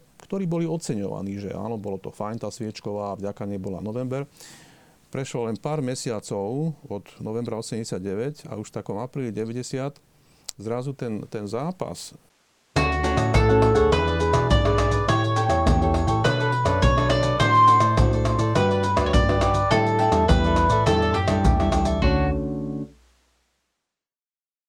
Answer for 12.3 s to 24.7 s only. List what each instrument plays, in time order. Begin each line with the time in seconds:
12.76 tine electric piano D2, nylon-string guitar D3 A3 C#4 F#4, cavaquinho D4 A4 C#5 F#5, mandolin F#4, pandeiro, tamborim, maracas, surdo
12.92 muted cavaquinho stroke, pandeiro, maracas
13.03 nylon-string guitar A3 C#4 F#4, cavaquinho D4 A4 C#5 F#5, pandeiro, maracas
13.17 tine electric piano A2, cavaquinho A4 C#5 F#5, pandeiro, tamborim, maracas
13.34 nylon-string guitar A2, tine electric piano A2, cavaquinho D4 A4 C#5 F#5, mandolin A4, pandeiro, tamborim, maracas, surdo
13.49 nylon-string guitar A3 C#4 F#4, cavaquinho A4 C#5 F#5, pandeiro, maracas
13.62 pandeiro, tamborim
13.74 tine electric piano D2, nylon-string guitar B3 D4 G#4, cavaquinho A4 C#5 F#5, pandeiro, maracas, surdo
13.92 tine electric piano E2, nylon-string guitar E3, cavaquinho E4 G#4 B4 D5, mandolin B4, pandeiro, tamborim, maracas, surdo
14.07 cavaquinho G#4 B4 D5, pandeiro, maracas
14.20 nylon-string guitar B3 D4 G#4, muted cavaquinho stroke, pandeiro, maracas
14.33 tine electric piano B2, cavaquinho G#4 B4 D5, pandeiro, tamborim, maracas, surdo
14.50 tine electric piano G#2, mandolin D5, pandeiro, maracas, surdo
14.65 nylon-string guitar B3 D4 G#4, cavaquinho G#4 B4 D5, pandeiro, tamborim, maracas, surdo
14.78 cavaquinho E4 G#4 B4 D5, pandeiro, tamborim, maracas, surdo
14.91 cavaquinho G#4 B4 D5, pandeiro, maracas, surdo
15.08 tine electric piano A2, nylon-string guitar A3 E4 G4 C#5, cavaquinho G4 A4 C#5 G5, mandolin C#5, pandeiro, tamborim, maracas, surdo
15.24 muted cavaquinho stroke, pandeiro, maracas
15.36 cavaquinho G4 A4 C#5 G5, pandeiro, maracas
15.49 tine electric piano E2, nylon-string guitar E4 G4 C#5, cavaquinho A4 C#5 G5, pandeiro, tamborim, maracas
15.66 tine electric piano E2, nylon-string guitar E3, cavaquinho G4 A4 C#5 G5, pandeiro, tamborim, maracas, surdo
15.81 nylon-string guitar E4 G4 C#5, cavaquinho A4 C#5 G5, pandeiro, maracas
15.94 pandeiro, tamborim
16.07 tine electric piano A2, cavaquinho A4 C#5 G5, pandeiro, maracas, surdo
16.24 nylon-string guitar B3 D4 A4 C#5, cavaquinho D4 A4 B4 D5, mandolin B4, pandeiro, tamborim, maracas, surdo
16.39 cavaquinho A4 B4 D5, pandeiro, maracas
16.52 muted cavaquinho stroke, pandeiro
16.65 tine electric piano F#2, nylon-string guitar D4 A4 C#5, cavaquinho A4 B4 D5, pandeiro, tamborim, maracas, surdo
16.82 tine electric piano B2, nylon-string guitar F#3, mandolin C#5, pandeiro, maracas, surdo
16.97 nylon-string guitar D4 A4 C#5, cavaquinho A4 B4 D5, pandeiro, tamborim, maracas, surdo
17.09 cavaquinho D4 A4 B4 D5, mandolin D5, pandeiro, tamborim, maracas, surdo
17.23 cavaquinho A4 B4 D5, pandeiro, maracas, surdo
17.40 tine electric piano A2, nylon-string guitar A3 D4 F#4 C5, cavaquinho F#4 A4 C5 D5, mandolin C5, pandeiro, tamborim, maracas, surdo
17.55 muted cavaquinho stroke, pandeiro, maracas
17.67 cavaquinho F#4 A4 C5 D5, pandeiro, maracas
17.80 tine electric piano A2, cavaquinho A4 C5 D5, pandeiro, tamborim, maracas
17.97 tine electric piano A2, nylon-string guitar A3 D4 F#4 C5, cavaquinho F#4 A4 C5 D5, pandeiro, tamborim, maracas, surdo
18.13 cavaquinho A4 C5 D5, pandeiro, maracas
18.25 pandeiro, tamborim, maracas
18.38 tine electric piano A2, cavaquinho A4 C5 D5, pandeiro, maracas, surdo
18.55 tine electric piano G2, nylon-string guitar G3 D4 F#4 B4, cavaquinho F#4 G4 B4 D5, mandolin B4, pandeiro, tamborim, maracas, surdo
18.71 cavaquinho G4 B4 D5, pandeiro, maracas
18.83 muted cavaquinho stroke, pandeiro, maracas
18.96 tine electric piano D2, nylon-string guitar D4 F#4 B4, cavaquinho G4 B4 D5, pandeiro, tamborim, maracas, surdo
19.06 mandolin C#5
19.13 tine electric piano G2, nylon-string guitar D3, mandolin D5, pandeiro, maracas, surdo
19.28 nylon-string guitar D4 F#4 B4, cavaquinho G4 B4 D5, pandeiro, tamborim, maracas, surdo
19.41 nylon-string guitar D4 F#4 B4, cavaquinho F#4 G4 B4 D5, pandeiro, tamborim, maracas, surdo
19.54 cavaquinho G4 B4 D5, pandeiro, maracas, surdo
19.71 nylon-string guitar A2 G3 D4 E4, tine electric piano A2, cavaquinho G4 A4 D5 E5, mandolin A4, pandeiro, tamborim, maracas, surdo
19.87 muted cavaquinho stroke, pandeiro, maracas
19.99 cavaquinho G4 A4 D5 E5, pandeiro
20.11 tine electric piano E2, nylon-string guitar G3 D4 E4, cavaquinho A4 D5 E5, pandeiro, tamborim, maracas
20.28 tine electric piano E2, nylon-string guitar E3 G3 D4 E4, cavaquinho G4 A4 D5 E5, mandolin B4, pandeiro, tamborim, maracas, surdo
20.44 cavaquinho A4 D5 E5, pandeiro, maracas
20.56 pandeiro, tamborim, maracas
20.69 tine electric piano A2, cavaquinho A4 D5 E5, pandeiro, maracas, surdo
20.86 tine electric piano E2, nylon-string guitar A2 G3 D4 E4, cavaquinho G4 A4 D5 E5, mandolin A4, pandeiro, tamborim, maracas, surdo
21.02 cavaquinho A4 D5 E5, pandeiro, maracas
21.14 tine electric piano F#2, mandolin G4, muted cavaquinho stroke, pandeiro
21.27 nylon-string guitar G3 D4 E4, cavaquinho A4 D5 E5, pandeiro, tamborim, maracas, surdo
21.44 tine electric piano E2, nylon-string guitar E3, pandeiro, maracas, surdo
21.60 nylon-string guitar G3 D4 E4, cavaquinho A4 D5 E5, pandeiro, tamborim, maracas, surdo
21.72 tine electric piano D2, nylon-string guitar G3 D4 E4, cavaquinho G4 A4 D5 E5, pandeiro, tamborim, maracas, surdo
21.85 cavaquinho A4 D5 E5, pandeiro, maracas, surdo
22.02 tine electric piano D2, nylon-string guitar D3 A3 C#4 F#4, cavaquinho D4 A4 C#5 F#5, mandolin F#4, surdo